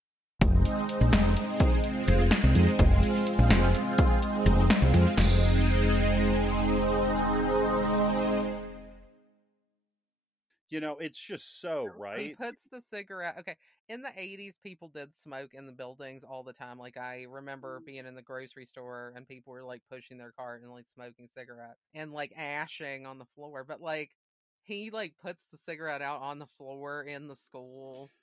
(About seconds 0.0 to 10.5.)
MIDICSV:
0, 0, Header, 1, 4, 480
1, 0, Start_track
1, 0, Key_signature, -4, "minor"
1, 0, Tempo, 478088
1, 417, Time_signature, 5, 3, 24, 8
1, 10542, End_track
2, 0, Start_track
2, 0, Title_t, "Analog synth pad"
2, 0, Program_c, 0, 89
2, 416, Note_on_c, 0, 56, 90
2, 416, Note_on_c, 0, 60, 78
2, 418, Note_on_c, 0, 63, 89
2, 804, Note_off_c, 0, 56, 0
2, 804, Note_off_c, 0, 60, 0
2, 804, Note_off_c, 0, 63, 0
2, 889, Note_on_c, 0, 56, 83
2, 890, Note_on_c, 0, 60, 77
2, 894, Note_on_c, 0, 63, 96
2, 1278, Note_off_c, 0, 56, 0
2, 1279, Note_off_c, 0, 60, 0
2, 1281, Note_off_c, 0, 63, 0
2, 1369, Note_on_c, 0, 56, 73
2, 1370, Note_on_c, 0, 63, 80
2, 1372, Note_on_c, 0, 60, 71
2, 1757, Note_off_c, 0, 56, 0
2, 1758, Note_off_c, 0, 63, 0
2, 1759, Note_off_c, 0, 60, 0
2, 1848, Note_on_c, 0, 56, 83
2, 1849, Note_on_c, 0, 65, 91
2, 1850, Note_on_c, 0, 60, 83
2, 2235, Note_off_c, 0, 56, 0
2, 2236, Note_off_c, 0, 65, 0
2, 2237, Note_off_c, 0, 60, 0
2, 2326, Note_on_c, 0, 63, 95
2, 2327, Note_on_c, 0, 56, 91
2, 2328, Note_on_c, 0, 60, 74
2, 2714, Note_off_c, 0, 56, 0
2, 2714, Note_off_c, 0, 63, 0
2, 2715, Note_off_c, 0, 60, 0
2, 2806, Note_on_c, 0, 60, 78
2, 2807, Note_on_c, 0, 56, 86
2, 2809, Note_on_c, 0, 65, 96
2, 3193, Note_off_c, 0, 60, 0
2, 3194, Note_off_c, 0, 56, 0
2, 3195, Note_off_c, 0, 65, 0
2, 3283, Note_on_c, 0, 56, 83
2, 3287, Note_on_c, 0, 65, 91
2, 3288, Note_on_c, 0, 60, 77
2, 3671, Note_off_c, 0, 56, 0
2, 3673, Note_off_c, 0, 65, 0
2, 3674, Note_off_c, 0, 60, 0
2, 3762, Note_on_c, 0, 56, 78
2, 3764, Note_on_c, 0, 60, 77
2, 3764, Note_on_c, 0, 65, 81
2, 4150, Note_off_c, 0, 56, 0
2, 4152, Note_off_c, 0, 60, 0
2, 4152, Note_off_c, 0, 65, 0
2, 4244, Note_on_c, 0, 56, 88
2, 4246, Note_on_c, 0, 60, 81
2, 4247, Note_on_c, 0, 63, 96
2, 4631, Note_off_c, 0, 56, 0
2, 4633, Note_off_c, 0, 60, 0
2, 4633, Note_off_c, 0, 63, 0
2, 4715, Note_on_c, 0, 56, 87
2, 4717, Note_on_c, 0, 65, 100
2, 4719, Note_on_c, 0, 60, 74
2, 5107, Note_off_c, 0, 56, 0
2, 5109, Note_off_c, 0, 60, 0
2, 5109, Note_off_c, 0, 65, 0
2, 5201, Note_on_c, 0, 60, 73
2, 5204, Note_on_c, 0, 56, 75
2, 5204, Note_on_c, 0, 63, 85
2, 8370, Note_off_c, 0, 60, 0
2, 8372, Note_off_c, 0, 56, 0
2, 8372, Note_off_c, 0, 63, 0
2, 10542, End_track
3, 0, Start_track
3, 0, Title_t, "Fretless electric bass"
3, 0, Program_c, 1, 35
3, 415, Note_on_c, 1, 29, 93
3, 636, Note_off_c, 1, 29, 0
3, 1013, Note_on_c, 1, 34, 71
3, 1123, Note_off_c, 1, 34, 0
3, 1128, Note_on_c, 1, 29, 88
3, 1351, Note_off_c, 1, 29, 0
3, 2088, Note_on_c, 1, 29, 90
3, 2308, Note_off_c, 1, 29, 0
3, 2445, Note_on_c, 1, 36, 78
3, 2555, Note_off_c, 1, 36, 0
3, 2562, Note_on_c, 1, 41, 79
3, 2674, Note_off_c, 1, 41, 0
3, 2806, Note_on_c, 1, 29, 89
3, 3026, Note_off_c, 1, 29, 0
3, 3400, Note_on_c, 1, 34, 77
3, 3511, Note_off_c, 1, 34, 0
3, 3519, Note_on_c, 1, 29, 97
3, 3742, Note_off_c, 1, 29, 0
3, 4476, Note_on_c, 1, 29, 93
3, 4700, Note_off_c, 1, 29, 0
3, 4838, Note_on_c, 1, 36, 86
3, 4950, Note_off_c, 1, 36, 0
3, 4956, Note_on_c, 1, 41, 84
3, 5069, Note_off_c, 1, 41, 0
3, 5196, Note_on_c, 1, 29, 84
3, 9070, Note_off_c, 1, 29, 0
3, 10542, End_track
4, 0, Start_track
4, 0, Title_t, "Drums"
4, 415, Note_on_c, 9, 42, 67
4, 416, Note_on_c, 9, 36, 94
4, 516, Note_off_c, 9, 42, 0
4, 517, Note_off_c, 9, 36, 0
4, 656, Note_on_c, 9, 42, 57
4, 756, Note_off_c, 9, 42, 0
4, 895, Note_on_c, 9, 42, 59
4, 995, Note_off_c, 9, 42, 0
4, 1133, Note_on_c, 9, 38, 97
4, 1133, Note_on_c, 9, 42, 75
4, 1233, Note_off_c, 9, 38, 0
4, 1233, Note_off_c, 9, 42, 0
4, 1372, Note_on_c, 9, 42, 60
4, 1473, Note_off_c, 9, 42, 0
4, 1604, Note_on_c, 9, 42, 71
4, 1609, Note_on_c, 9, 36, 90
4, 1705, Note_off_c, 9, 42, 0
4, 1709, Note_off_c, 9, 36, 0
4, 1845, Note_on_c, 9, 42, 58
4, 1945, Note_off_c, 9, 42, 0
4, 2085, Note_on_c, 9, 42, 57
4, 2186, Note_off_c, 9, 42, 0
4, 2320, Note_on_c, 9, 38, 99
4, 2320, Note_on_c, 9, 42, 72
4, 2420, Note_off_c, 9, 38, 0
4, 2420, Note_off_c, 9, 42, 0
4, 2562, Note_on_c, 9, 42, 53
4, 2663, Note_off_c, 9, 42, 0
4, 2801, Note_on_c, 9, 42, 77
4, 2804, Note_on_c, 9, 36, 93
4, 2901, Note_off_c, 9, 42, 0
4, 2904, Note_off_c, 9, 36, 0
4, 3042, Note_on_c, 9, 42, 53
4, 3142, Note_off_c, 9, 42, 0
4, 3280, Note_on_c, 9, 42, 59
4, 3381, Note_off_c, 9, 42, 0
4, 3519, Note_on_c, 9, 38, 91
4, 3519, Note_on_c, 9, 42, 65
4, 3619, Note_off_c, 9, 38, 0
4, 3619, Note_off_c, 9, 42, 0
4, 3761, Note_on_c, 9, 42, 53
4, 3861, Note_off_c, 9, 42, 0
4, 3998, Note_on_c, 9, 42, 66
4, 4002, Note_on_c, 9, 36, 94
4, 4099, Note_off_c, 9, 42, 0
4, 4102, Note_off_c, 9, 36, 0
4, 4240, Note_on_c, 9, 42, 54
4, 4341, Note_off_c, 9, 42, 0
4, 4480, Note_on_c, 9, 42, 63
4, 4580, Note_off_c, 9, 42, 0
4, 4720, Note_on_c, 9, 38, 101
4, 4720, Note_on_c, 9, 42, 78
4, 4820, Note_off_c, 9, 38, 0
4, 4820, Note_off_c, 9, 42, 0
4, 4960, Note_on_c, 9, 42, 58
4, 5060, Note_off_c, 9, 42, 0
4, 5196, Note_on_c, 9, 38, 78
4, 5196, Note_on_c, 9, 49, 78
4, 5296, Note_off_c, 9, 38, 0
4, 5296, Note_off_c, 9, 49, 0
4, 10542, End_track
0, 0, End_of_file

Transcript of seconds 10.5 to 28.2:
you know, it's just so right. He puts the cigarette. Okay, in the '80s, people did smoke in the buildings all the time. Like I remember Mm. being in the grocery store and people were like pushing their cart and like smoking cigarette and like ashing on the floor. But like he like puts the cigarette out on the floor in the school.